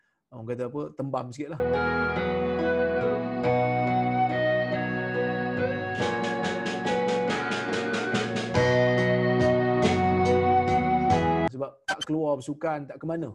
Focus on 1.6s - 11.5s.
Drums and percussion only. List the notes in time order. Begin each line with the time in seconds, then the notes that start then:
6.01 snare
6.22 snare
6.43 snare
6.65 snare
6.85 snare
7.07 snare
7.29 snare
7.50 snare
7.72 snare
7.92 snare
8.13 snare
8.35 snare
8.55 kick, crash
8.98 closed hi-hat
9.41 kick, closed hi-hat
9.82 snare, closed hi-hat
10.25 closed hi-hat
10.68 kick, closed hi-hat
11.10 kick, closed hi-hat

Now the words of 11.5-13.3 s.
Sebab tak keluar bersukan, tak ke mana.